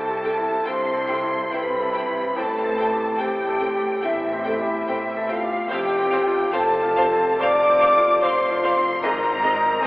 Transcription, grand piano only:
0.00 0.62 C2 soft
0.00 0.93 C4 soft
0.00 0.37 E4 soft
0.00 0.28 C5 soft
0.11 0.56 A4 soft
0.37 0.83 E4 soft
0.66 1.11 G2 soft
0.93 1.40 C4 soft
1.22 1.68 E4 soft
1.51 1.97 C5 soft
1.80 2.25 A4 soft
2.08 2.36 E4 soft
2.36 3.99 A1 medium
2.64 3.09 C4 soft
2.92 3.36 G4 soft
3.20 3.64 C5 soft
3.49 3.93 A4 soft
3.76 4.21 G4 soft
4.05 4.49 E2 soft
4.33 4.77 C4 soft
4.61 5.05 G4 soft
4.89 5.32 C5 soft
5.17 5.60 A4 soft
5.43 5.71 G4 soft
5.71 7.37 F2 medium
5.99 6.43 C4 soft
6.26 6.71 F4 soft
6.54 7.00 C5 soft
6.83 7.29 F4 soft
7.12 7.58 C4 soft
7.41 7.86 C3 soft
7.70 8.14 C4 soft
7.97 8.41 F4 soft
8.24 8.67 C5 soft
8.51 8.93 F4 soft
8.77 9.04 C4 soft
9.04 9.87 G#2 medium
9.29 9.72 C4 medium
9.56 9.87 D#4 medium
9.82 9.87 C5 medium

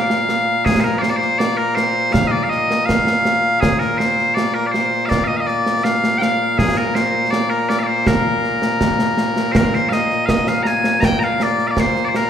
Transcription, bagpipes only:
0.00 12.30 A#2 medium
0.00 12.30 A#3 medium
0.00 0.65 F5 loud
0.65 0.80 G#4 loud
0.80 0.98 A#4 medium
0.80 0.84 C5 medium
0.98 1.10 C5 medium
0.98 1.02 D5 medium
1.10 1.16 D5 medium
1.16 1.39 C5 loud
1.39 1.57 D5 loud
1.57 1.75 A#4 medium
1.75 2.13 C5 loud
2.13 2.27 F5 loud
2.27 2.43 D5 medium
2.27 2.31 D#5 medium
2.43 2.49 F5 medium
2.49 2.86 D#5 medium
2.86 3.60 F5 loud
3.60 3.79 G#4 loud
3.79 3.98 A#4 medium
3.98 4.35 C5 medium
4.35 4.54 D5 medium
4.54 4.67 A#4 medium
4.67 4.72 D5 medium
4.72 5.06 C5 medium
5.06 5.24 D5 loud
5.06 5.09 F5 loud
5.24 5.37 D#5 medium
5.24 5.27 F5 medium
5.37 5.46 D#5 medium
5.37 5.40 F5 medium
5.46 5.84 D5 medium
5.84 6.18 F5 loud
6.18 6.58 F5 loud
6.18 6.21 G5 loud
6.58 6.77 G#4 medium
6.77 6.95 A#4 medium
6.95 7.31 C5 medium
7.31 7.50 D5 medium
7.50 7.69 A#4 medium
7.69 7.79 D5 medium
7.79 7.83 F5 medium
7.83 8.07 C5 medium
7.83 7.87 D5 medium
8.07 9.52 A#4 medium
9.52 9.56 C5 medium
9.56 9.74 A#4 medium
9.74 9.89 C5 medium
9.89 10.26 D#5 medium
9.89 9.93 F5 medium
10.26 10.48 D#5 medium
10.26 10.29 F5 medium
10.48 10.63 F5 medium
10.63 10.67 A#5 loud
10.67 11.00 G#5 loud
11.00 11.04 A#5 loud
11.04 11.19 G5 loud
11.19 11.23 A#5 medium
11.23 11.43 F5 medium
11.43 11.67 D5 medium
11.67 11.80 D5 medium
11.67 11.71 F5 medium
11.80 12.05 C5 medium
12.05 12.16 C5 medium
12.05 12.09 D5 medium
12.16 12.30 A#4 medium

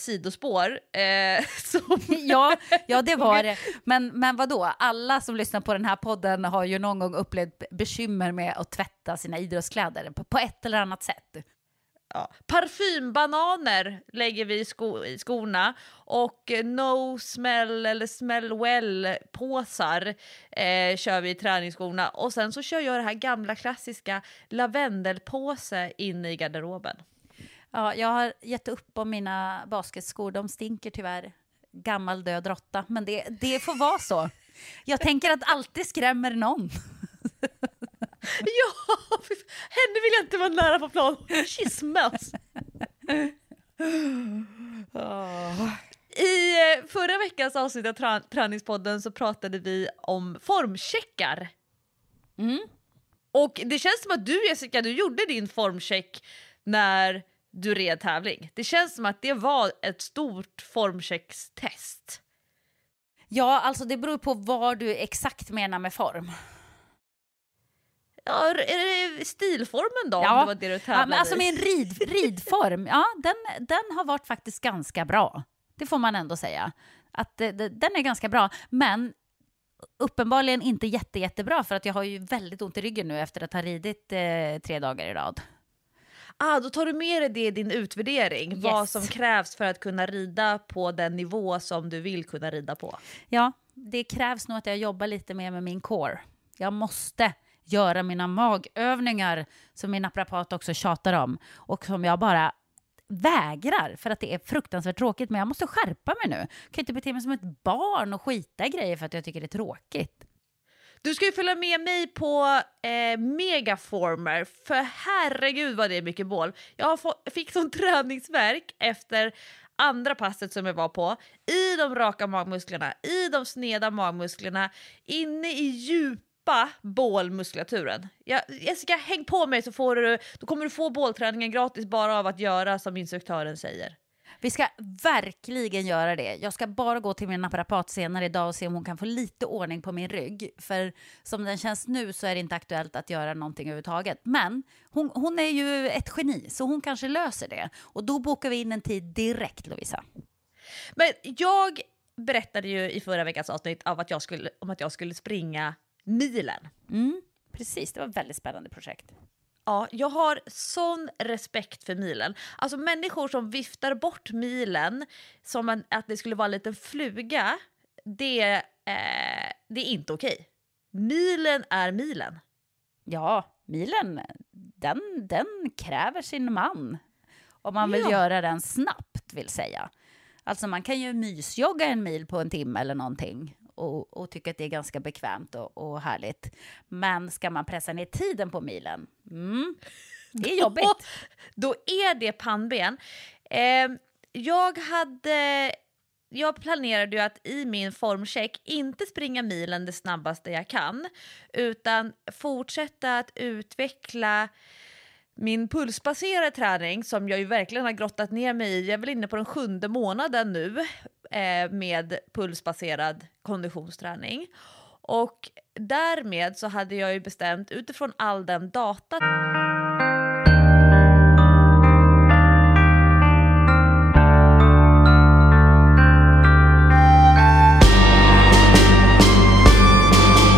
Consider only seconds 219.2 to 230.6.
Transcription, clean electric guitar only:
219.20 220.01 F3 soft
219.20 219.99 C4 medium
219.20 219.53 D#4 medium
219.20 220.47 A#4 soft
219.54 220.47 D#4 soft
220.00 221.83 C4 medium
220.46 222.76 D#3 medium
220.92 221.38 G3 medium
221.38 224.14 G3 medium
221.83 223.66 C4 medium
222.29 223.21 D4 medium
222.76 224.63 G4 medium
223.22 225.97 D4 medium
223.68 224.14 C4 medium
224.14 225.06 D3 medium
224.60 225.51 A3 soft
225.07 227.36 D3 medium
225.52 227.36 A3 medium
225.98 226.89 C4 medium
226.44 227.82 G4 medium
226.90 227.82 C4 medium
227.37 227.82 A3 soft
227.82 230.12 G2 medium
228.28 229.19 A#3 medium
228.74 230.58 G4 medium
229.21 230.57 A#3 medium
229.66 230.58 D4 medium
230.11 230.58 F3 medium

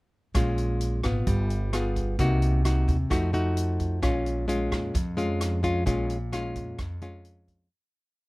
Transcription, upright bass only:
0.35 1.00 A#1 medium
1.04 1.25 G#1 medium
1.27 2.15 G1 medium
2.19 2.84 C2 medium
2.88 3.09 D#2 medium
3.11 3.99 F2 medium
4.03 4.68 A#1 medium
4.71 4.93 F2 medium
4.95 5.83 F2 medium
5.87 6.52 A#1 medium
6.56 6.77 F2 medium
6.79 7.67 F2 medium

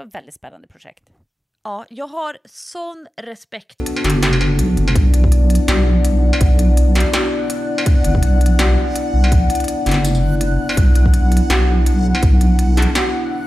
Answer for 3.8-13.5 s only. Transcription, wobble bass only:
4.04 4.61 F#1 medium
4.59 4.76 B1 medium
4.77 4.94 F#1 medium
4.95 5.59 B1 loud
5.68 6.32 B1 loud
6.41 7.04 B1 loud
8.05 8.21 F#1 loud
8.23 8.76 B1 loud
9.14 9.49 B1 medium
9.86 10.58 F#1 medium
10.77 11.41 B1 loud
11.50 12.14 B1 loud
12.23 12.86 B1 loud

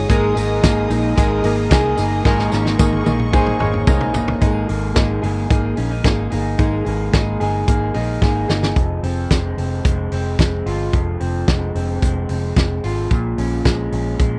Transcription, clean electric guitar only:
0.00 0.10 G#3 medium
0.00 0.36 D#4 medium
0.00 0.10 G#4 medium
0.10 2.25 G#3 medium
0.10 1.17 G#4 medium
0.37 0.90 D#4 medium
0.63 1.44 A#3 medium
0.90 2.52 D#4 medium
1.17 1.71 G#4 medium
1.44 1.98 A#3 medium
1.71 2.25 G#4 medium
1.98 2.78 A#3 medium
2.25 4.41 G#3 medium
2.25 3.33 G#4 medium
2.52 2.65 C#4 medium
2.65 3.05 D#4 soft
2.79 3.60 A#3 medium
3.06 4.96 D#4 medium
3.33 3.87 G#4 medium
3.60 4.14 A#3 medium
3.88 4.72 G#4 medium
4.14 4.68 A#3 medium
4.41 6.58 G#3 medium
4.69 5.49 A#3 medium
4.96 5.77 D#4 medium
5.23 6.04 G#4 medium
5.50 6.85 A#3 medium
5.77 5.91 C#4 medium
5.91 6.30 D#4 soft
6.05 7.40 G#4 medium
6.32 7.12 D#4 medium
6.59 9.31 G#3 medium
6.86 7.66 A#3 medium
7.13 7.94 D#4 medium
7.40 8.21 G#4 medium
7.67 8.81 A#3 medium
7.94 8.48 D#4 medium
8.22 10.66 G#4 medium
8.49 9.03 D#4 medium
8.76 10.92 F2 medium
9.03 9.56 C4 medium
9.31 9.84 G#3 medium
9.57 10.11 C4 soft
9.85 10.39 G#3 medium
10.12 11.19 C4 medium
10.39 11.48 G#3 medium
10.66 12.83 F4 medium
10.93 13.10 F2 medium
11.20 11.74 C4 medium
11.48 12.02 G#3 medium
11.75 12.28 C4 soft
12.02 12.56 G#3 medium
12.29 13.16 C4 medium
12.57 13.65 G#3 medium
12.84 14.38 F4 medium
13.11 14.38 A#2 medium
13.38 13.91 C#4 medium
13.65 14.19 G#3 medium
13.92 14.38 C#4 medium
14.19 14.38 G#3 medium

